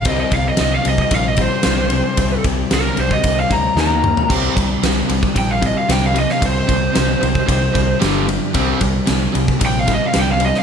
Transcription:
<<
  \new Staff \with { instrumentName = "Lead electric guitar" } { \time 4/4 \key c \minor \tempo 4 = 113 ees''16 ees''16 f''16 ees''16 ees''16 f''16 ees''16 ees''16 f''16 ees''16 c''4.~ | c''8 r8 bes'8 c''16 ees''8 f''16 bes''8 bes''4 | r2 g''16 f''16 ees''16 f''16 g''16 f''16 ees''16 f''16 | c''2. r4 |
r2 g''16 f''16 ees''16 f''16 g''16 f''16 ees''16 f''16 | }
  \new Staff \with { instrumentName = "Tonewheel organ" } { \time 4/4 \key c \minor << { d''1~ | d''2. f''4 | d''1 | ees''2. r4 |
d''1 | } \\ { <c' g'>1~ | <c' g'>2. <ees' bes'>4 | <c' g'>1~ | <c' g'>2. <g d'>4 |
c'1 | } >> }
  \new Staff \with { instrumentName = "Overdriven electric guitar" } { \clef bass \time 4/4 \key c \minor <c g c'>8 <c g>8 <c g>8 <c g>8 <c g>8 <c g>8 <c g>8 <c g>8 | <c g>8 <c g>8 <c g>8 <c g>8 <c g>8 <c g>8 <ees bes ees'>8 <ees bes>8 | <c g c'>8 <c g>8 <c g>8 <c g>8 <c g>8 <c g>8 <c g>8 <c g>8 | <c g>8 <c g>8 <c g>8 <c g>8 <c g>8 <c g>8 <g, d g>8 <g, d>8 |
<c g c'>8 <c g>8 <c g>8 <c g>8 <c g>8 <c g>8 <c g>8 <c g>8 | }
  \new Staff \with { instrumentName = "Distorted electric guitar" } { \clef bass \time 4/4 \key c \minor r1 | r1 | <c g c'>8 <c g>8 <c g>8 <c g>8 <c g>8 <c g>8 <c g>8 <c g>8 | <c g>8 <c g>8 <c g>8 <c g>8 <c g>8 <c g>8 <g, d g>8 <g, d>8 |
<c g c'>8 <c g>8 <c g>8 <c g>8 <c g>8 <c g>8 <c g>8 <c g>8 | }
  \new Staff \with { instrumentName = "Picked electric bass" } { \clef bass \time 4/4 \key c \minor c,8 c,8 c,8 c,8 bes,,4 c,4 | c,8 c,8 c,8 c,8 c,8 d,8 ees,4 | c,8 c,8 c,8 c,8 bes,,4 c,4 | c,8 c,8 c,8 c,8 c,8 c,8 g,,4 |
c,8 c,8 c,8 c,8 bes,,4 c,4 | }
  \new DrumStaff \with { instrumentName = "Drums" } \drummode { \time 4/4 <bd cymr>8 <bd cymr>8 <cymr sn>8 cymr16 bd16 <bd cymr>8 <bd cymr>8 <cymr sn>8 cymr8 | <bd cymr>8 <bd cymr>8 <cymr sn>8 cymr16 bd16 <bd cymr>8 <bd cymr>8 sn16 tommh16 toml16 tomfh16 | <cymc bd>8 <bd cymr>8 <cymr sn>8 cymr16 bd16 <bd cymr>8 <bd cymr>8 <cymr sn>8 cymr16 sn16 | <bd cymr>8 <bd cymr>8 <cymr sn>8 cymr16 bd16 <bd cymr>8 <bd cymr>8 <cymr sn>8 cymr8 |
<bd cymr>8 <bd cymr>8 <cymr sn>8 cymr16 bd16 <bd cymr>8 <bd cymr sn>8 <cymr sn>8 cymr16 sn16 | }
>>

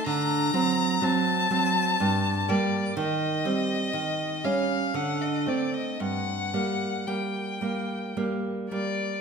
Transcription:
<<
  \new Staff \with { instrumentName = "Violin" } { \time 3/4 \key g \minor \tempo 4 = 60 bes''4 a''4. d''8 | ees''4. f''8 fis''16 ees''16 d''16 ees''16 | fis''4 g''4 r8 d''8 | }
  \new Staff \with { instrumentName = "Nylon-string guitar" } { \clef bass \time 3/4 \key g \minor d8 <fis c'>8 <fis c'>8 <fis c'>8 g,8 <g bes>8 | ees8 <g c'>8 ees8 <g des'>8 d8 <a c'>8 | g,8 <g bes>8 <g bes>8 <g bes>8 <g bes>8 <g bes>8 | }
>>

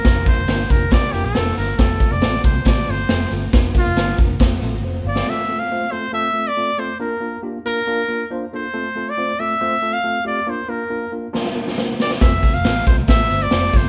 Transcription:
<<
  \new Staff \with { instrumentName = "Trumpet" } { \time 4/4 \key f \major \tempo 4 = 138 bes'8 c''4 bes'8 d''8 g'16 a'8. bes'8 | a'8. d''8. c''8 d''8 c''4 r8 | r8 f'4 r2 d''8 | e''8. f''8. c''8 e''8. d''8. c''8 |
bes'4 r8 bes'4. r8 c''8~ | c''8. d''8. e''4~ e''16 f''8. d''8 | c''8 bes'4 r2 d''8 | e''8. f''8. c''8 e''8. d''8. c''16 r16 | }
  \new Staff \with { instrumentName = "Tine electric piano" } { \time 4/4 \key f \major << { r1 | r1 | r2. <a' c''>8 <d'' f''>8~ | <d'' f''>8 r2. r8 |
r1 | r1 | r1 | r1 | } \\ { <bes d' f' bes'>8 <bes d' f' bes'>8 <bes d' f' bes'>8 <bes d' f' bes'>8 <bes d' f' bes'>8 <bes d' f' bes'>8 <bes d' f' bes'>8 <bes d' f' bes'>8 | <a c' f' a'>8 <a c' f' a'>8 <a c' f' a'>8 <a c' f' a'>8 <a c' f' g'>8 <a c' f' a'>8 <a c' f' a'>8 <a c' f' a'>8 | <bes d' f' bes'>8 <bes d' f' bes'>8 <bes d' f' bes'>8 <bes d' f' bes'>8 <a c' f' a'>8 <a c' f' a'>8 r4 | <a c' f' a'>8 <a c' f' a'>8 <a c' f' c''>8 <a c' f' a'>8 <a c' f' a'>8 <a c' f' a'>8 <a c' f' a'>8 <a c' f' a'>8 |
<bes d' f' bes'>8 <bes d' f' bes'>8 <bes d' f' g'>8 <bes d' f' bes'>8 <bes d' f' bes'>8 <bes d' f' bes'>8 <bes d' f' c''>8 <bes d' f' a'>8 | <a c' f' a'>8 <a c' f' a'>8 <a c' f' c''>8 <a c' f' a'>8 <a c' f' c''>8 <a c' f' a'>8 <a c' f' a'>8 <a c' f' g'>8 | <bes d' f' bes'>8 <bes d' f' bes'>8 <bes d' f' bes'>8 <bes d' f' bes'>8 <bes d' f' bes'>8 <bes d' f' bes'>8 <bes d' f' bes'>8 <bes d' f' bes'>8 | <a c' f' a'>8 <a c' f' a'>8 <a c' f' a'>8 <a c' f' a'>8 <a c' f' a'>8 <a c' f' c''>8 <a c' f' c''>8 <a c' f' a'>8 | } >> }
  \new Staff \with { instrumentName = "Fingered electric bass" } { \clef bass \time 4/4 \key f \major f,,8. f,,16 g,,8 f,,8. r16 f,,16 bes,,16 f,,8 g,,8 | f,,8 r16 f,,16 a,,8 c,8 a,,8 g,,8 f,,8 g,,8 | f,,8 r16 f,,16 g,,8 f,,8 f,,8 bes,,16 a,,16 f,,8 g,,8 | r1 |
r1 | r1 | r1 | f,,8 r16 f,,16 a,,8 c,8 a,,8 g,,8 f,,8 g,,8 | }
  \new DrumStaff \with { instrumentName = "Drums" } \drummode { \time 4/4 <hh bd sn>8 <hh bd>8 <hh sn>8 <hh bd>8 <hh bd sn>8 hh16 hh16 <hh sn>8 hh8 | <hh bd sn>8 <hh bd>8 <hh sn>8 <hh bd>8 <hh bd sn>16 hh16 hh16 hh16 <hh sn>8 hh8 | <hh bd sn>8 <hh bd>8 <hh sn>8 <hh bd>8 <hh bd sn>8 hh8 r8. sn16 | r4 r4 r4 r4 |
r4 r4 r4 r4 | r4 r4 r4 r4 | r4 r4 sn16 sn8 sn16 sn8 sn16 sn16 | <hh bd sn>8 <hh bd>8 <hh sn>8 <hh bd>8 <hh bd sn>8 hh8 <hh sn>8 <hh bd sn>8 | }
>>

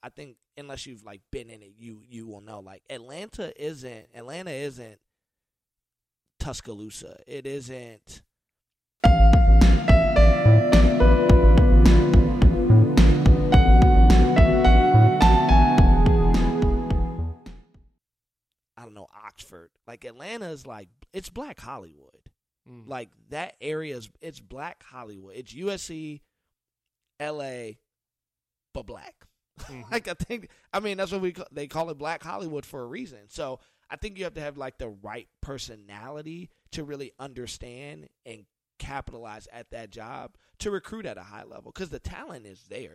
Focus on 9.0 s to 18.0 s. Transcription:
<<
  \new Staff \with { instrumentName = "Grand piano" } { \time 4/4 \key d \lydian \tempo 4 = 107 f''4. e''8 d''4 d''8 b'8~ | b'2.~ b'8 r8 | fis''4. e''8 fis''4 a''8 gis''8~ | gis''2. r4 | }
  \new Staff \with { instrumentName = "Analog synth pad" } { \time 4/4 \key d \lydian << { f'1~ | f'1 | fis'1 | gis'1 | } \\ { <d b>1~ | <d b>1~ | <d b>1 | <e b>1 | } >> }
  \new Staff \with { instrumentName = "Analog synth bass" } { \clef bass \time 4/4 \key d \lydian a,,16 a,,16 r16 a,,16 a,,16 r16 a,,16 r16 a,,16 r16 a,16 r16 a,,16 r16 a,,16 r16 | a,,16 a,,16 r16 a,,16 a,,16 r16 a,,16 r16 a,,16 r16 a,16 r16 a,,16 r16 a,,16 r16 | a,,16 a,,16 r16 a,,16 a,,16 r16 a,,16 r16 a,,16 r16 a,16 r16 a,,16 r16 a,,16 r16 | e,,16 e,,16 r16 e,,16 e,,16 r16 e,,16 r16 e,,16 r16 e,16 r16 e,,16 r16 e,,16 r16 | }
  \new DrumStaff \with { instrumentName = "Drums" } \drummode { \time 4/4 bd8 bd8 sn8 bd8 r4 sn4 | bd8 bd8 sn8 bd8 bd4 sn8 bd8 | bd8 bd8 sn8 bd8 r4 sn4 | bd8 bd8 sn8 bd8 bd4 sn8 bd8 | }
>>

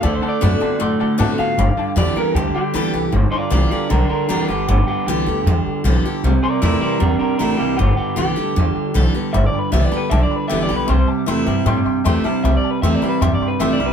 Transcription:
<<
  \new Staff \with { instrumentName = "Upright piano" } { \time 4/4 \key g \major \tempo 4 = 155 <d'' fis'' a''>8 <d'' fis'' a''>8 <d'' fis'' b''>8 <d'' fis'' a''>8 <d'' fis'' c'''>8 <d'' fis'' a''>8 <d'' fis'' a''>8 <d'' fis'' a''>8 | <d'' g'' b''>8 <d'' g'' a''>8 <d'' g'' b''>8 <d'' g'' d'''>8 <d'' g'' a''>8 <d'' g'' d'''>8 <d'' g'' b''>8 <d'' g'' b''>8 | r1 | r1 |
r1 | r1 | <d'' g'' b''>8 <d'' g'' b''>8 <d'' g'' b''>8 <d'' g'' b''>8 <d'' g'' a''>8 <d'' g'' b''>8 <d'' g'' d'''>8 <d'' g'' b''>8 | <e'' g'' c'''>8 <e'' g'' a''>8 <e'' g'' c'''>8 <e'' g'' d'''>8 <e'' g'' c'''>8 <e'' g'' c'''>8 <e'' g'' c'''>8 <e'' g'' a''>8 |
<e'' g'' b''>8 <e'' g'' a''>8 <e'' g'' c'''>8 <e'' g'' b''>8 <e'' g'' c'''>8 <e'' g'' c'''>8 <e'' g'' c'''>8 <e'' g'' b''>8 | }
  \new Staff \with { instrumentName = "Clean electric guitar" } { \time 4/4 \key g \major \tuplet 3/2 { d''8 c''8 d''8~ } d''4. r4 f''8~ | f''4 d''8 bes'8 g'8 g'4. | r8 <f' d''>8 <f' d''>8 <f' d''>8 <d' bes'>8 <d' bes'>8 <d' bes'>8 <b g'>8 | <b g'>8 <b g'>8 g'2 r4 |
r8 <bes' d''>8 <bes' d''>8 <bes' d''>8 <d' bes'>8 <d' bes'>8 <d' bes'>8 <bes g'>8 | <b g'>8 <b g'>8 g'2 r4 | \tuplet 3/2 { e''8 d''8 b'8 e''8 d''8 b'8 e''8 d''8 b'8 e''8 d''8 b'8 } | c''8 r2. r8 |
\tuplet 3/2 { e''8 d''8 b'8 e''8 d''8 b'8 e''8 d''8 b'8 e''8 d''8 b'8 } | }
  \new Staff \with { instrumentName = "Steel-string acoustic guitar" } { \time 4/4 \key g \major << { r4 <d a c' fis'>8 <c' fis'>8 r4 <d a c' fis'>8 <c' fis'>8 | r4 <d g b g'>8 <b g'>8 r4 <d g b g'>8 <b g'>8 | r4 <d g b g'>8 <b g'>8 r4 <d g b g'>8 <b g'>8 | r4 <d g b g'>8 <b g'>8 r4 <d g b g'>8 <b g'>8 |
r4 <e g c' e'>4 r4 <e g c' e'>4 | r4 <d g b g'>8 <b g'>8 r4 <d g b g'>8 <b g'>8 | r4 <d g b g'>8 <b g'>8 r4 <d g b g'>8 <b g'>8 | r4 <e g c' e'>8 <c' e'>8 r4 <e g c' e'>8 <c' e'>8 |
r4 <e g c' e'>8 <c' e'>8 r4 <e g c' e'>8 <c' e'>8 | } \\ { d2 a,2 | g,2 d2 | g,2 d2 | g,2 d2 |
c2 g,2 | g,2 d2 | g,2 d2 | c2 g,2 |
c2 g,2 | } >> }
  \new Staff \with { instrumentName = "Clean electric guitar" } { \clef bass \time 4/4 \key g \major <d a>8 <d a>8 <d b>8 <d b>8 <d a>8 <d a>8 <d b>8 <d b>8 | <g, d>8 <g, d>8 <g, e>8 <g, e>8 <g, d>8 <g, d>8 <g, e>8 <g, e>8 | <g, d>4 <g, e>8 <g, d>8 <g, d>4 <g, e>8 <g, d>8 | <g, d>4 <g, e>8 <g, d>8 <g, d>4 <g, e>8 <g, d>8 |
<c g>4 <c a>8 <c g>8 <c g>4 <c a>8 <c g>8 | <g, d>4 <g, e>8 <g, d>8 <g, d>4 <g, e>8 <g, d>8 | <g, d>4 <g, e>8 <g, d>8 <g, d>4 <g, e>8 <g, d>8 | <c g>4 <c a>8 <c g>8 <c g>4 <c a>8 <c g>8 |
<c g>4 <c a>8 <c g>8 <c g>4 <c a>8 <c g>8 | }
  \new Staff \with { instrumentName = "Upright bass" } { \clef bass \time 4/4 \key g \major d,8 r8 fis,8 r8 fis,8 a,8 a,8 r8 | g,,8 r8 e,8 r8 d,8 r8 d,8 c,8 | g,,8 r8 c,8 r8 b,,8 r8 e,,8 g,,8 | g,,8 r8 c,8 d,8 e,8 r8 b,,8 r8 |
c,8 r8 e,8 r8 e,8 r8 a,,8 c,8 | g,,8 r8 c,8 d,8 e,8 r8 b,,8 r8 | g,,8 r8 c,8 r8 b,,8 r8 e,,8 b,,8 | c,8 r8 e,8 g,8 a,8 r8 e,8 r8 |
c,8 r8 e,8 r8 e,8 r8 a,,8 c,8 | }
>>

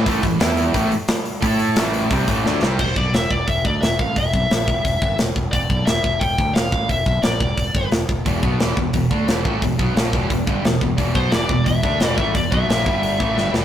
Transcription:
<<
  \new Staff \with { instrumentName = "Lead electric guitar" } { \time 4/4 \key e \minor \tempo 4 = 176 r1 | r1 | c''8 d''8 e''8 d''8 e''8 d''8 e''8 f''8 | e''2. r4 |
d''4 e''4 g''4 f''4 | e''4 d''2 r4 | r1 | r1 |
r8 c''8 d''4 e''4. e''8 | d''8 e''2. r8 | }
  \new Staff \with { instrumentName = "Overdriven electric guitar" } { \clef bass \time 4/4 \key e \minor <a, e a>8 <a, e>8 <e b e'>4 <a, e a>8 r4. | <a e' a'>4 <a, e a>4 <c g c'>8 <a, e a>8 <d a d'>8 <c g c'>8 | r1 | r1 |
r1 | r1 | r1 | r1 |
r1 | r1 | }
  \new Staff \with { instrumentName = "Distorted electric guitar" } { \clef bass \time 4/4 \key e \minor <a, e a>8 <a, e>8 <e b e'>4 <a, e a>8 r4. | <a e' a'>4 <a, e a>4 <c g c'>8 <a, e a>8 <d a d'>8 <c g c'>8 | r1 | r1 |
r1 | r1 | <e, b, e>8 <b, fis b>8 <e, b, e>8 <e, b,>8 <e, b,>8 <d a d'>8 <e, b, e>8 <a, e a>8 | <e, b,>8 <b, fis b>8 <ais, f ais>8 <e, b, e>8 <e, b,>8 <g, d g>8 <e, b,>8 <e, b,>8 |
<e, b, e>8 <b, fis b>8 <e, b, e>8 <e, b,>8 <e, b,>8 <d a d'>8 <e, b, e>8 <a, e a>8 | <e, b,>8 <b, fis b>8 <ais, f ais>8 <g, d g>4 <a, e a>8 <g, d g>8 <e, b, e>8 | }
  \new Staff \with { instrumentName = "Distorted electric guitar" } { \clef bass \time 4/4 \key e \minor <a, e a>8 <a, e>8 <e b e'>4 <a, e a>8 r4. | <a e' a'>4 <a, e a>4 <c g c'>8 <a, e a>8 <d a d'>8 <c g c'>8 | r1 | r1 |
r1 | r1 | <e, b, e>8 <b, fis b>8 <e, b, e>8 <e, b,>8 <e, b,>8 <d a d'>8 <e, b, e>8 <a, e a>8 | <e, b,>8 <b, fis b>8 <ais, f ais>8 <e, b, e>8 <e, b,>8 <g, d g>8 <e, b,>8 <e, b,>8 |
<e, b, e>8 <b, fis b>8 <e, b, e>8 <e, b,>8 <e, b,>8 <d a d'>8 <e, b, e>8 <a, e a>8 | <e, b,>8 <b, fis b>8 <ais, f ais>8 <g, d g>4 <a, e a>8 <g, d g>8 <e, b, e>8 | }
  \new Staff \with { instrumentName = "Fingered electric bass" } { \clef bass \time 4/4 \key e \minor a,,8 a,,8 e,4 a,,8 r4. | a,4 a,,4 c,8 a,,8 d,8 c,8 | e,,8 b,,8 e,,8 e,,8 e,,8 d,8 e,,8 a,,8 | e,,8 b,,8 ais,,8 e,,8 e,,8 g,,8 e,,8 e,,8 |
e,,8 b,,8 e,,8 e,,8 e,,8 d,8 e,,8 a,,8 | e,,8 b,,8 ais,,8 e,,8 e,,8 g,,8 e,,8 e,,8 | e,,8 b,,8 e,,8 e,,8 e,,8 d,8 e,,8 a,,8 | e,,8 b,,8 ais,,8 e,,8 e,,8 g,,8 e,,8 e,,8 |
e,,8 b,,8 e,,8 e,,8 e,,8 d,8 e,,8 a,,8 | e,,8 b,,8 ais,,8 g,,4 a,,8 g,,8 e,,8 | }
  \new DrumStaff \with { instrumentName = "Drums" } \drummode { \time 4/4 <hho bd>8 <hho bd>8 <hho sn>8 hho8 <hho bd>8 hho8 <hho sn>8 hho8 | <hho bd>8 hho8 <hho sn>8 hho8 <hho bd>8 <hho bd>8 sn8 sn8 | <cymc bd>8 bd8 <hho sn>8 bd8 <hho bd>8 bd8 <hho sn>8 bd8 | <hho bd>8 bd8 <hho sn>8 bd8 <hho bd>8 bd8 <hho sn>8 bd8 |
<hho bd>8 bd8 <hho sn>8 bd8 <hho bd>8 bd8 <hho sn>8 bd8 | <hho bd>8 bd8 <hho sn>8 bd8 <hho bd>8 bd8 <hho sn>8 bd8 | <hho bd>8 bd8 <hho sn>8 bd8 <hho bd>8 bd8 <hho sn>8 bd8 | <hho bd>8 bd8 <hho sn>8 bd8 <hho bd>8 bd8 <hho sn>8 bd8 |
<hho bd>8 bd8 <hho sn>8 bd8 <hho bd>8 bd8 <hho sn>8 bd8 | <hho bd>8 bd8 <hho sn>8 bd8 hho8 bd8 sn8 sn8 | }
>>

